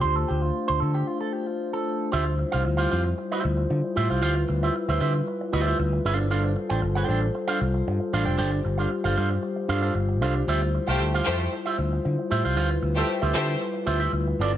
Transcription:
<<
  \new Staff \with { instrumentName = "Clean electric guitar" } { \time 4/4 \key d \dorian \tempo 4 = 115 c''16 a'16 g'16 f'8 c''16 a'16 g'16 f'16 a'16 g'16 f'8 a'8. | <f' g' c'' e''>8 r16 <f' g' c'' f''>16 r16 <f' g' c'' f''>16 <f' g' c'' f''>16 r8 <f' g' c'' e''>8 r8. <f' g' c'' e''>16 <f' g' c'' f''>16 | <f' g' c'' f''>8 r16 <f' g' c'' e''>16 r16 <f' g' c'' e''>16 <f' g' c'' e''>16 r8. <f' g' c'' e''>16 <f' g' c'' e''>16 r8 <d' a' c'' f''>8 | <d' a' c'' f''>8 r16 <d' a' c'' g''>16 r16 <d' a' c'' g''>16 <d' a' c'' g''>16 r8 <d' a' c'' f''>8 r8. <d' a' c'' f''>16 <d' a' c'' g''>16 |
<d' a' c'' g''>8 r16 <d' a' c'' f''>16 r16 <d' a' c'' f''>16 <d' a' c'' f''>16 r8. <d' a' c'' f''>16 <d' a' c'' f''>16 r8 <d' a' c'' f''>8 | <f' g' c'' e''>8 r16 <f' g' c'' f''>16 r16 <f' g' c'' f''>16 <f' g' c'' f''>16 r8 <f' g' c'' e''>8 r8. <f' g' c'' e''>16 <f' g' c'' f''>16 | <f' g' c'' f''>8 r16 <f' g' c'' e''>16 r16 <f' g' c'' e''>16 <f' g' c'' e''>16 r8. <f' g' c'' e''>16 <f' g' c'' e''>16 r8 <c' f' a' d''>8 | }
  \new Staff \with { instrumentName = "Violin section" } { \time 4/4 \key d \dorian r1 | r1 | r1 | r1 |
r1 | r8. <a g' c''>16 r8 <a g' c''>8 r2 | r8. <a g' c''>16 r8 <a g' c''>8 r2 | }
  \new Staff \with { instrumentName = "Glass harmonica" } { \time 4/4 \key d \dorian << { c''1 | c''1 | b'2.~ b'8 c''8~ | c''1~ |
c''1~ | c''1 | b'2.~ b'8 c''8 | } \\ { <d' f'>1 | <e' f'>1~ | <e' f'>2.~ <e' f'>8 a'8~ | a'2.~ a'8 g'8~ |
g'1 | <e' f'>1~ | <e' f'>2.~ <e' f'>8 <f' g'>8 | } >> }
  \new Staff \with { instrumentName = "Glass harmonica" } { \time 4/4 \key d \dorian a1 | g1~ | g1~ | g1~ |
g1~ | g1~ | g2.~ g8 a8 | }
  \new Staff \with { instrumentName = "Picked electric bass" } { \clef bass \time 4/4 \key d \dorian d,8 d,8 r16 d,16 d8 r2 | d,8. c,16 d,8 f,8 r8 d,8 d16 r16 a,16 c,16 | d,8 d,8 r16 d,16 d8 r8 d,8 d,8 g,,8~ | g,,8. a,,16 g,,8 a,,8 r8 c,8 g,16 r16 a,,16 f,,16 |
g,,8 g,,8 r16 g,,16 g,8 r8 g,8 g,,8 c,8 | d,8. c,16 d,8 f,8 r8 d,8 d16 r16 a,16 c,16 | d,8 d,8 r16 d,16 d8 r8 d,8 d,8 g,,8 | }
>>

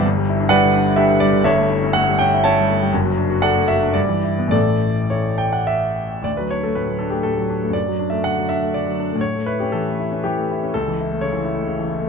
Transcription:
<<
  \new Staff \with { instrumentName = "Grand piano" } { \time 3/4 \key d \major \tempo 4 = 122 << { r4 fis''4 e''8 d''8 | e''4 fis''8 g''8 a''4 | r4 fis''8 e''8 d''4 | d''4 cis''8 g''16 fis''16 e''4 |
d''16 b'16 cis''16 a'16 b'8 a'16 g'16 a'4 | d''8. e''16 fis''8 e''8 d''4 | cis''8 b'16 g'16 a'4 g'4 | a'4 cis''8 r4. | } \\ { r4 <b' d''>4 <g' b'>8 r8 | <a' cis''>4 r4 <cis'' e''>4 | r4 <a' d''>8 r4. | a'4 <e' a'>4. r8 |
r2. | r2. | r2. | r2. | } >> }
  \new Staff \with { instrumentName = "Grand piano" } { \time 3/4 \key d \major <g,, g,>16 g16 e'16 d'16 g16 d16 d'16 e'16 d'16 d16 g16 d16 | <g,, g,>16 a16 e'16 cis'16 a16 g16 cis'16 e'16 cis'16 g16 a16 g16 | <fis,, fis,>16 fis16 d'16 fis'16 d'16 a16 fis'16 d'16 g,16 e16 e'16 b16 | <a,, a, e a e'>2. |
d,16 fis16 d'16 a16 a,16 fis16 d'16 a16 a,16 fis16 d'16 a16 | fis,16 fis16 d'16 a16 d16 fis16 d'16 a16 d16 fis16 d'16 a16 | a,16 a16 e'16 cis'16 e16 a16 e'16 cis'16 e16 a16 e'16 cis'16 | cis,16 e16 e'16 a16 cis16 e16 e'16 a16 cis16 e16 e'16 a16 | }
>>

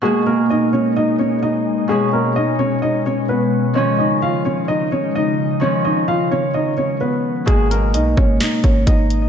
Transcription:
<<
  \new Staff \with { instrumentName = "Grand piano" } { \time 4/4 \key gis \dorian \tempo 4 = 129 <gis gis'>8 <ais ais'>8 <dis' dis''>8 <cis' cis''>8 <dis' dis''>8 <cis' cis''>8 <dis' dis''>4 | <gis gis'>8 <ais ais'>8 <dis' dis''>8 <cis' cis''>8 <dis' dis''>8 <cis' cis''>8 <b b'>4 | <cis' cis''>8 <dis' dis''>8 <eis' eis''>8 <cis' cis''>8 <dis' dis''>8 <cis' cis''>8 <dis' dis''>4 | <cis' cis''>8 <dis' dis''>8 <eis' eis''>8 <cis' cis''>8 <dis' dis''>8 <cis' cis''>8 <b b'>4 |
<gis gis'>8 <ais ais'>8 <dis' dis''>8 <cis' cis''>8 <dis' dis''>8 <cis' cis''>8 <dis' dis''>4 | }
  \new Staff \with { instrumentName = "Ambient pad" } { \time 4/4 \key gis \dorian << { dis'1 | cis'1 | dis'1 | cis'1 |
r1 | } \\ { <b, gis>1~ | <b, gis>1 | <cis eis>1~ | <cis eis>1 |
r1 | } >> }
  \new Staff \with { instrumentName = "Harp" } { \clef bass \time 4/4 \key gis \dorian <b, gis ais>1 | <b, gis cis'>1 | <dis eis cis'>1 | <dis eis cis'>1 |
<b, gis ais>1 | }
  \new Staff \with { instrumentName = "808-style bass" } { \clef bass \time 4/4 \key gis \dorian r1 | r1 | r1 | r1 |
gis,,4 b,,8 gis,,8 r8 gis,,8 gis,,4 | }
  \new DrumStaff \with { instrumentName = "Drums" } \drummode { \time 4/4 r4 r4 r4 r4 | r4 r4 r4 r4 | r4 r4 r4 r4 | r4 r4 r4 r4 |
<hh bd>8 hh8 hh8 bd8 <hh sn>8 <hh bd>8 <hh bd>8 hh8 | }
>>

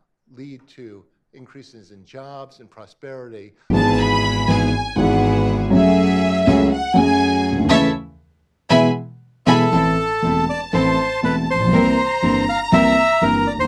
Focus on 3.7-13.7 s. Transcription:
<<
  \new Staff \with { instrumentName = "Violin section" } { \time 4/4 \key e \mixolydian \tempo 4 = 120 a''8 b''4 gis''4 fis''4 r8 | e''2 fis''8 gis''4 r8 | <cis'' e'' a''>8 r4. <e'' gis'' b''>8 r4 <e'' gis'' b''>8 | \key a \minor a''1 |
bes''1 | }
  \new Staff \with { instrumentName = "Bandoneon" } { \time 4/4 \key e \mixolydian r1 | r1 | r2. r8 a'8~ | \key a \minor a'4. d''8 c''4 b'8 c''8~ |
c''4. f''8 e''4 bes'8 d''16 c''16 | }
  \new Staff \with { instrumentName = "String section" } { \time 4/4 \key e \mixolydian <gis, b e' gis'>4. <gis, b e' gis'>8 r8 <gis, b e' gis'>4. | <a fis' gis'>4. <a fis' gis'>8 r8 <a fis' gis'>4. | <cis' e' a'>8 r4. <b e' gis'>8 r4 <b e' gis'>8 | \key a \minor <c' e' a'>8 r8 <c' e' a'>8 r8 <c' e' a'>8 r8 <c' e' a'>8 r8 |
<c' e' bes'>8 r8 <c' e' bes'>8 r8 <c' e' bes'>8 r8 <c' e' bes'>8 r8 | }
  \new Staff \with { instrumentName = "Grand piano" } { \clef bass \time 4/4 \key e \mixolydian << { <gis,, gis, e gis b gis'>4. <gis,, gis, e gis b gis'>8 r8 <gis,, gis, e gis b gis'>4. | <fis, fis a cis' gis'>4. <cis, cis fis a cis' gis'>8 r8 <fis, fis a cis' gis'>4. | <cis e a>8 r4. <b, e gis>8 r4 <b, e gis>8 | \key a \minor <a,, a, e a c' a'>8 r8 <e,, e, e a c' a'>8 r8 <a,, a, e a c' a'>8 r8 <e,, e, e a c' a'>8 r8 |
<c, c e bes c' g'>8 r8 <g,, g, e bes c' g'>8 r8 <c, c e bes c' g'>8 r8 <g,, g, e bes c' g'>8 r8 | } \\ { r1 | r2. r8 r32 cis,32 d,32 dis,32 | r1 | r2. r8 r32 a,,32 bes,,32 b,,32 |
r2. r8 r32 d,32 dis,32 r32 | } >> }
>>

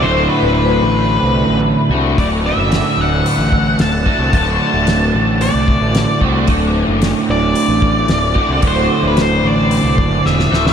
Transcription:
<<
  \new Staff \with { instrumentName = "Lead electric guitar" } { \time 4/4 \key d \mixolydian \tempo 4 = 112 c''8 b'8 b'2 r4 | d''8 e''4 fis''4. a''4 | a''2 d''4. r8 | r4. d''2~ d''8 |
c''8. b'16 c''8 d''4. e''8. fis''16 | }
  \new Staff \with { instrumentName = "Overdriven electric guitar" } { \clef bass \time 4/4 \key d \mixolydian <d, a, d a fis'>2.~ <d, a, d a fis'>8 <d, a, d a fis'>8 | <d, a, d a fis'>2.~ <d, a, d a fis'>8 <d, a, d a fis'>8 | <d, a, d a fis'>2.~ <d, a, d a fis'>8 <d, a, d a fis'>8 | <d, a, d a fis'>2.~ <d, a, d a fis'>8 <d, a, d a fis'>8 |
<d, a, d a fis'>2.~ <d, a, d a fis'>8 <d, a, d a fis'>8 | }
  \new Staff \with { instrumentName = "Fingered electric bass" } { \clef bass \time 4/4 \key d \mixolydian d,,8 r16 d,,8. a,,8. c,8 a,,8 r16 c,8 | d,,8. fis,,8 r16 d,,8 r16 a,,8. d,,8 r16 c,16 | d,,8 r16 d,,8. a,,8. c,8 a,,8 r16 c,8 | d,,8. fis,,8 r16 d,,8 r16 a,,8. d,,8 r16 c,16 |
d,,8 r16 d,,8. a,,8. c,16 fis,,8 e,,8 d,,8 | }
  \new DrumStaff \with { instrumentName = "Drums" } \drummode { \time 4/4 r4 r4 r4 r4 | <hho bd>4 <hho sn>4 hho8 bd8 <hho sn>8 bd8 | <hho bd>4 <hho sn>4 hho8 bd8 <hho sn>8 bd8 | <hho bd>4 <hho sn>4 hho8 bd8 <hho sn>8 bd8 |
<hho bd>4 <hho sn>4 hho8 bd8 sn16 sn16 sn16 sn16 | }
>>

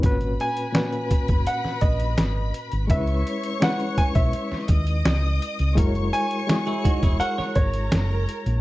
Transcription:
<<
  \new Staff \with { instrumentName = "String section" } { \time 4/4 \key gis \minor \tempo 4 = 84 <b' b''>1 | <cis'' cis'''>2~ <cis'' cis'''>8 <dis'' dis'''>4. | <cis'' cis'''>2~ <cis'' cis'''>8 <ais' ais''>4. | }
  \new Staff \with { instrumentName = "Grand piano" } { \time 4/4 \key gis \minor r8 gis''4. fis''8 dis''4 r8 | e''4 fis''8 gis''16 e''4 r4 r16 | r8 gis''4. fis''8 cis''4. | }
  \new Staff \with { instrumentName = "Clean electric guitar" } { \time 4/4 \key gis \minor r1 | r1 | r4 r16 <e' gis'>16 <dis' fis'>16 <e' gis'>16 <fis' ais'>16 <ais' cis''>4. r16 | }
  \new Staff \with { instrumentName = "Reed electric piano" } { \time 4/4 \key gis \minor <ais, cis' fis' b'>4 <ais, cis' fis' b'>4. r4. | <gis cis' dis' e' b'>4 <gis cis' e' b'>4. r4. | <gis e' fis' ais'>4 <gis e' fis' gis'>4. r4. | }
  \new Staff \with { instrumentName = "Fingered electric bass" } { \clef bass \time 4/4 \key gis \minor gis,,8 r4 r16 fis,,16 r8 ais,,8 gis,,8 r16 gis,,16 | cis,8 r4 r16 b,,16 r8 dis,8 cis,8 r16 cis,16 | fis,,8 r4 r16 e,,16 r8 gis,,8 fis,,8 r16 ais,,16 | }
  \new DrumStaff \with { instrumentName = "Drums" } \drummode { \time 4/4 <hh bd>16 hh16 hh16 hh16 <hh sn>16 hh16 <hh bd>16 <hh bd>16 hh16 sn16 <hh bd>16 hh16 <hh sn>8 hh16 hh16 | <hh bd>16 hh16 hh16 hh16 <hh sn>16 hh16 <hh bd>16 <hh bd>16 hh16 sn16 <hh bd>16 hh16 <hh sn>8 hh16 hh16 | <hh bd>16 hh16 hh16 hh16 <hh sn>16 hh16 <hh bd>16 <hh bd>16 hh16 sn16 <hh bd>16 hh16 <hh sn>8 hh16 hh16 | }
>>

